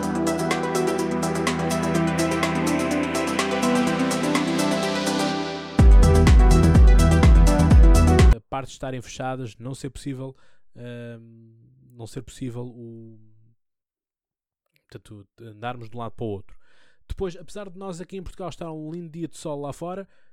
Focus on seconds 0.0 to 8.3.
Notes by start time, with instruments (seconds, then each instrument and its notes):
Already playing: synth drone E2 E3, analog synth pad E4 G4 B4 G5, riser
0.03 analog polysynth E3 G3 B3, synth pluck B3, closed hi-hat, shaker
0.15 analog synth lead E4, synth pluck E4, closed hi-hat, mid tom
0.27 analog synth bass E2, synth pluck E5, open hi-hat, shaker
0.39 analog synth bass E2, synth pluck E4, analog synth lead F#4, closed hi-hat, shaker
0.51 synth pluck G4, snare, closed hi-hat, shaker
0.63 synth pluck B4, closed hi-hat
0.75 analog synth bass E2, analog synth lead F#4, synth pluck E5, open hi-hat, mid tom, shaker
0.87 analog synth bass E2, synth pluck G4, closed hi-hat, shaker
0.99 synth pluck E4, closed hi-hat, shaker
1.11 synth pluck B3, closed hi-hat
1.23 analog synth bass E2, analog synth lead G4, synth pluck E5, open hi-hat, shaker
1.35 analog synth bass E2, synth pluck E4, closed hi-hat, mid tom, shaker
1.47 synth pluck B3, snare, closed hi-hat, shaker
1.59 analog synth bass E2, synth pluck E4, closed hi-hat
1.71 analog polysynth E3 G3 B3, synth pluck E5, open hi-hat, shaker
1.83 analog synth bass E2, synth pluck E4, closed hi-hat, shaker
1.94 analog polysynth E3 G3 C4, analog synth pad E4 C5, analog synth lead E4, synth pluck G4, closed hi-hat, mid tom, shaker
2.07 synth pluck B4, closed hi-hat
2.19 analog synth bass C2, analog synth lead E4, synth pluck E5, open hi-hat, shaker
2.31 analog synth bass C2, synth pluck G4, closed hi-hat, shaker
2.43 synth pluck E4, snare, closed hi-hat, shaker
2.55 synth pluck B3, analog synth lead D4, closed hi-hat, mid tom
2.67 analog synth bass C2, synth pluck E5, open hi-hat, shaker
2.79 analog synth bass C2, synth pluck E4, closed hi-hat, shaker
2.91 synth pluck B3, analog synth lead D4, closed hi-hat, shaker
3.03 synth pluck E4, closed hi-hat
3.15 analog synth bass C2, synth pluck E5, open hi-hat, mid tom, shaker
3.27 analog synth bass C2, synth pluck E4, closed hi-hat, shaker
3.39 synth pluck G4, snare, closed hi-hat, shaker
3.51 analog synth bass C2, synth pluck B4, closed hi-hat
3.62 analog polysynth E3 G3 C4, analog synth lead B3, synth pluck E5, open hi-hat, shaker
3.75 analog synth bass C2, synth pluck G4, closed hi-hat, mid tom, shaker
3.87 analog polysynth E3 G3 C4, synth pluck E4, closed hi-hat, shaker
3.99 synth pluck B3, analog synth lead C4, closed hi-hat
4.11 analog synth bass C2, synth pluck E5, open hi-hat, shaker
4.23 analog synth bass C2, analog synth lead D4, synth pluck E4, closed hi-hat, shaker
4.34 synth pluck B3, snare, closed hi-hat, mid tom, shaker
4.47 synth pluck E4, closed hi-hat
4.58 analog synth bass C2, analog synth lead D4, synth pluck E5, open hi-hat, shaker
4.71 analog synth bass C2, synth pluck E4, closed hi-hat, shaker
4.83 synth pluck G4, closed hi-hat, shaker
4.95 synth pluck B4, closed hi-hat, mid tom
5.06 analog synth bass C2, analog synth lead D4, synth pluck B4, open hi-hat, shaker
5.19 analog synth bass C2, synth pluck G4, closed hi-hat, shaker
5.79 analog polysynth E3 G3 B3, analog synth pad E4 G4 B4 G5, synth pluck E4 E5, analog synth lead G4, kick, closed hi-hat, impact, shaker
5.91 synth pluck B3 B4, closed hi-hat
6.03 analog synth bass E2, analog synth lead G4, synth pluck E5 E6, open hi-hat, mid tom, shaker
6.15 analog synth bass E2, synth pluck E4 E5, closed hi-hat, shaker
6.27 synth pluck B3 B4, kick, snare, closed hi-hat, shaker
6.39 synth pluck E4 E5, analog synth lead F#4, closed hi-hat
6.51 analog synth bass E2, synth pluck E5 E6, open hi-hat, shaker
6.63 analog synth bass E2, synth pluck E4 E5, closed hi-hat, mid tom, shaker
6.74 analog synth lead F#4, synth pluck G4 G5, kick, closed hi-hat, shaker
6.87 synth pluck B4 B5, closed hi-hat
6.99 analog synth bass E2, synth pluck E5 E6, open hi-hat, shaker
7.11 analog synth bass E2, synth pluck G4 G5, closed hi-hat, shaker
7.23 synth pluck E4 E5, kick, snare, closed hi-hat, mid tom, shaker
7.35 analog synth bass E2, synth pluck B3 B4, closed hi-hat
7.47 analog polysynth E3 G3 B3, analog synth lead D4, synth pluck E5 E6, open hi-hat, shaker
7.59 analog synth bass E2, synth pluck E4 E5, closed hi-hat, shaker
7.71 analog polysynth E3 G3 B3, synth pluck B3 B4, analog synth pad F#5, kick, closed hi-hat, shaker
7.83 analog synth lead E4, synth pluck E4 E5, closed hi-hat, mid tom
7.95 analog synth bass E2, synth pluck E5 E6, open hi-hat, shaker
8.07 analog synth bass E2, synth pluck E4 E5, analog synth lead F#4, closed hi-hat, shaker
8.19 synth pluck G4 G5, kick, snare, closed hi-hat, shaker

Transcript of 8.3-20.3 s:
partes estarem fechadas, não ser possível, não ser possível o, portanto, andarmos de um lado para o outro. Depois, apesar de nós aqui em Portugal estar um lindo dia de sol lá fora,